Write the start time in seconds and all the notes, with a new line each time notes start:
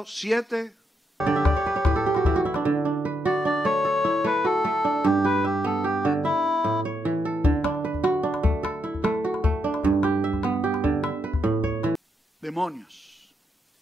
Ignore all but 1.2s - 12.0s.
Already playing: G2 A3 G4 C#5 E5 F#5 G5
1.26 D3 D5, calabash click
1.36 E5
1.45 D5, calabash thump, calabash click
1.55 C#5, calabash click
1.66 B4
1.75 C#5, calabash click
1.85 A2 B4, calabash thump, calabash click
1.96 A4
2.06 G4
2.15 F#4, calabash click
2.25 E3 E4, calabash thump, calabash click
2.35 F#4, calabash click
2.45 E4
2.54 D4, calabash click
2.65 D3
2.85 D4
3.05 B4
3.25 F#4 D5
3.45 D4 D5
3.65 A3 C#5
3.85 A4
4.05 E4
4.24 A3 B4
4.44 F#4 A4
4.65 A3
4.85 D4
5.04 G2 G4
5.24 G4 B4
5.45 G4 E5
5.64 B3 A4
5.84 G4
6.04 D3 F#4
6.24 E4 E5
6.64 A2
6.85 C#5
7.05 E3
7.25 A4
7.44 D3, calabash thump
7.64 D4, calabash click
7.75 calabash click
7.85 B4, calabash click
7.94 calabash thump
8.04 F#4, calabash click
8.23 D4, calabash click
8.34 calabash click
8.43 A3, calabash thump
8.63 A4, calabash click
8.84 E4, calabash click
8.94 calabash thump
9.04 A3, calabash click
9.14 calabash click
9.24 F#4
9.34 calabash click
9.44 A3, calabash thump
9.64 D4
9.74 calabash click
9.84 G2, calabash thump, calabash click
9.93 calabash click
10.03 G4, calabash click
10.24 E5
10.33 calabash thump, calabash click
10.43 B3, calabash click
10.53 calabash click
10.64 G4, calabash click
10.74 calabash click
10.84 D3, calabash thump, calabash click
11.03 E5, calabash click
11.24 B4
11.33 calabash thump, calabash click
11.44 A2, calabash thump
11.63 C#5, calabash thump
11.83 E3, calabash click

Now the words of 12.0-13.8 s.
demonios